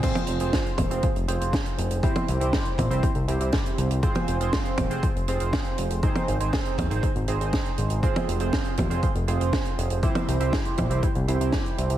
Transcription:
<<
  \new Staff \with { instrumentName = "Analog polysynth" } { \time 4/4 \key f \minor \tempo 4 = 120 <c' f' aes' c''>8. <c' f' aes' c''>4 <c' f' aes' c''>16 r8 <c' f' aes' c''>16 <c' f' aes' c''>4~ <c' f' aes' c''>16 | <c' e' g' c''>8. <c' e' g' c''>4 <c' e' g' c''>16 r8 <c' e' g' c''>16 <c' e' g' c''>4~ <c' e' g' c''>16 | <c' f' aes' c''>8. <c' f' aes' c''>4 <c' f' aes' c''>16 r8 <c' f' aes' c''>16 <c' f' aes' c''>4~ <c' f' aes' c''>16 | <c' ees' aes' c''>8. <c' ees' aes' c''>4 <c' ees' aes' c''>16 r8 <c' ees' aes' c''>16 <c' ees' aes' c''>4~ <c' ees' aes' c''>16 |
<c' f' aes' c''>8. <c' f' aes' c''>4 <c' f' aes' c''>16 r8 <c' f' aes' c''>16 <c' f' aes' c''>4~ <c' f' aes' c''>16 | <c' e' g' c''>8. <c' e' g' c''>4 <c' e' g' c''>16 r8 <c' e' g' c''>16 <c' e' g' c''>4~ <c' e' g' c''>16 | }
  \new Staff \with { instrumentName = "Analog synth bass" } { \clef bass \time 4/4 \key f \minor r8 f,,16 f,,16 r8 ees,,16 f,,16 r16 f,,16 f,,16 f,,16 r8 f,,16 f,,16 | r8 c,16 c,16 r8 bes,,16 c,16 r16 c,16 c,16 c,16 r8 c,16 c,16 | r8 f,,16 f,,16 r8 ees,,16 f,,16 r16 f,,16 f,,16 f,,16 r8 f,,16 f,,16 | r8 aes,,16 aes,,16 r8 ees,,16 aes,,16 r16 aes,,16 aes,,16 aes,,16 r8 aes,,16 aes,,16 |
r8 f,,16 f,,16 r8 ees,,16 f,,16 r16 f,,16 f,,16 f,,16 r8 f,,16 f,,16 | r8 c,16 c,16 r8 bes,,16 c,16 r16 c,16 c,16 c,16 r8 c,16 c,16 | }
  \new DrumStaff \with { instrumentName = "Drums" } \drummode { \time 4/4 <cymc hh bd>16 <hh tommh>16 hh16 hh16 <hh bd sn>16 hh16 <hh bd tommh>16 hh16 <hh bd>16 hh16 hh16 hh16 <hh bd sn>16 hh16 hh16 hh16 | <hh bd>16 <hh tommh>16 hh16 hh16 <hh bd sn>16 hh16 <hh bd tommh>16 hh16 <hh bd>16 hh16 hh16 hh16 <hh bd sn>16 hh16 hh16 hh16 | <hh bd>16 <hh tommh>16 hh16 hh16 <hh bd sn>16 hh16 <hh bd tommh>16 hh16 <hh bd>16 hh16 hh16 hh16 <hh bd sn>16 hh16 hh16 hh16 | <hh bd>16 <hh tommh>16 hh16 hh16 <hh bd sn>16 hh16 <hh bd tommh>16 hh16 <hh bd>16 hh16 hh16 hh16 <hh bd sn>16 hh16 hh16 hh16 |
<hh bd>16 <hh tommh>16 hh16 hh16 <hh bd sn>16 hh16 <hh bd tommh>16 hh16 <hh bd>16 hh16 hh16 hh16 <hh bd sn>16 hh16 hh16 hh16 | <hh bd>16 <hh tommh>16 hh16 hh16 <hh bd sn>16 hh16 <hh bd tommh>16 hh16 <hh bd>16 hh16 hh16 hh16 <hh bd sn>16 hh16 hh16 hh16 | }
>>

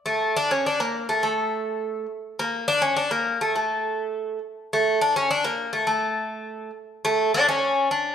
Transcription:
\new Staff \with { instrumentName = "Bouzouki" } { \time 2/4 \key a \phrygian \tempo 4 = 103 a8 d'16 cis'16 d'16 bes8 a16 | a4. r8 | bes8 d'16 cis'16 d'16 bes8 a16 | a4. r8 |
a8 d'16 cis'16 d'16 bes8 a16 | a4. r8 | a8 d'16 cis'8. d'8 | }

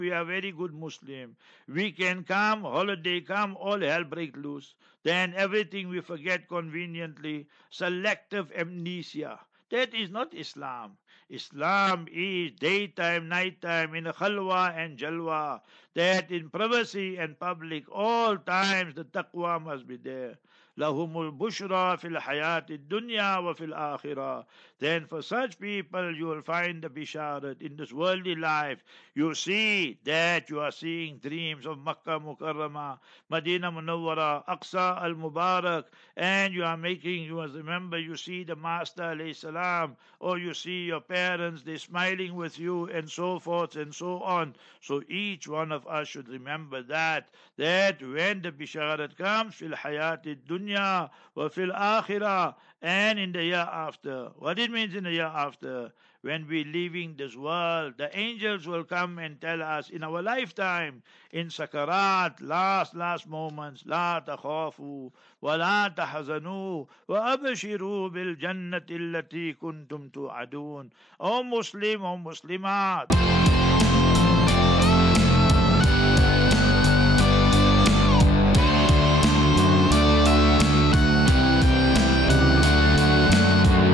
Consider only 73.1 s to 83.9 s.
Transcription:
<<
  \new Staff \with { instrumentName = "Lead electric guitar" } { \time 4/4 \key g \major \tempo 4 = 88 c''2 d''8 e''4. | fis''2 d''4. r8 | c''2 d''8 e''4 fis''8~ | fis''8 g''4 fis''2 r8 | }
  \new Staff \with { instrumentName = "Clean electric guitar" } { \time 4/4 \key g \major f8 c'4 a'8 c'8 a'4 a'8 | r8 b8 d'4 b4 d'4 | fis8 a8 d'8 fis'8 a8 fis'8 d'8 fis'8 | e4 e'8 g'8 a8 fis'8 d'8 fis'8 | }
  \new Staff \with { instrumentName = "Overdriven electric guitar" } { \time 4/4 \key g \major <f, c f a c' f'>1 | <g, d g b d' g'>1 | <d a d' fis'>1 | <c e g c' g'>2 <d a d' fis'>2 | }
  \new Staff \with { instrumentName = "Overdriven electric guitar" } { \clef bass \time 4/4 \key g \major <f, c f a c'>2 <f, c f a c'>2 | <g, d g b d'>2 <g, d g b d'>2 | <d fis a d'>2 <d fis a d'>2 | <c g c' e'>2 <d fis a d'>2 | }
  \new Staff \with { instrumentName = "Fingered electric bass" } { \clef bass \time 4/4 \key g \major f,,8 f,,8 f,,8 a,,8 f,,4 f,,8 fis,,8 | g,,4 g,,8 g,,8 g,,8 g,,8 g,,4 | d,8 d,8 d,8 fis,8 d,4 d,8 d,8 | c,4 c,8 cis,8 d,8 d,8 fis,4 | }
  \new DrumStaff \with { instrumentName = "Drums" } \drummode { \time 4/4 <hho bd>8 <hho bd>8 <hho sn>8 hho8 hho8 hho8 <hho sn>8 <hho bd>8 | <hho bd>8 <hho bd>8 <hho sn>8 hho8 hho8 hho8 <hho sn>8 <hho bd>8 | <hho bd>8 <hho bd>8 <hho sn>8 hho8 hho8 hho8 <hho sn>8 <hho bd>8 | <hho bd>8 <hho bd>8 <hho sn>8 hho8 hho8 hho8 <hho sn>8 <hho bd>8 | }
>>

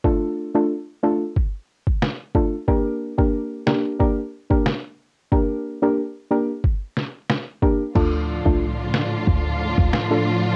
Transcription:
<<
  \new Staff \with { instrumentName = "Synth pluck" } { \time 4/4 \key d \minor \tempo 4 = 91 <a d' f' a'>8. <a d' f' a'>16 r8 <a d' f' a'>16 r4. r16 <a d' f' a'>16 r16 | <bes d' g' bes'>8. <bes d' g' bes'>8. <bes d' g' bes'>8 <bes d' g' bes'>16 r8 <bes d' g' bes'>16 r4 | <bes d' g' bes'>8. <bes d' g' bes'>16 r8 <bes d' g' bes'>16 r4. r16 <bes d' g' bes'>16 r16 | <a d' f' a'>8. <a d' f' a'>16 r2 r16 <a d' f' a'>16 r8 | }
  \new Staff \with { instrumentName = "String section" } { \clef bass \time 4/4 \key d \minor r1 | r1 | r1 | <a, d f d' f'>1 | }
  \new Staff \with { instrumentName = "808-style bass" } { \clef bass \time 4/4 \key d \minor r1 | r1 | r1 | d,8. c,8. r8 d,8. d,16 r4 | }
  \new DrumStaff \with { instrumentName = "Drums" } \drummode { \time 4/4 bd4 r4 bd8. bd16 sn8 bd8 | bd8. bd16 r8 sn8 bd8. bd16 sn4 | bd4 r4 bd8 sn8 <ss sn>8 bd8 | <cymc bd>8. bd16 r8 sn8 bd8. bd16 sn4 | }
>>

